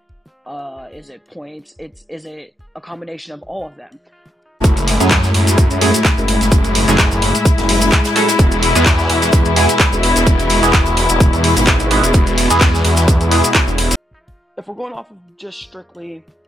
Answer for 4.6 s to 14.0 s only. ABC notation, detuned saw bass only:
X:1
M:4/4
L:1/16
Q:"Swing 16ths" 1/4=128
K:Emix
V:1 name="Detuned saw bass" clef=bass
F,,,3 F,,3 F,,3 F,,2 z2 F,,,2 F,,,- | F,,,3 F,,,2 F,,,2 z2 F,,,3 z4 | E,,,3 E,,3 E,,3 E,,2 z2 E,,,2 E,,,- | E,,,3 E,,,2 E,,,2 E,,,2 E,,2 G,,,4 E,,, |
E,,,3 E,,3 E,,3 E,,2 z2 E,,,2 E,,, |]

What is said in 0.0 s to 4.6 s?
Uh, is it points? It's is it a combination of all of them?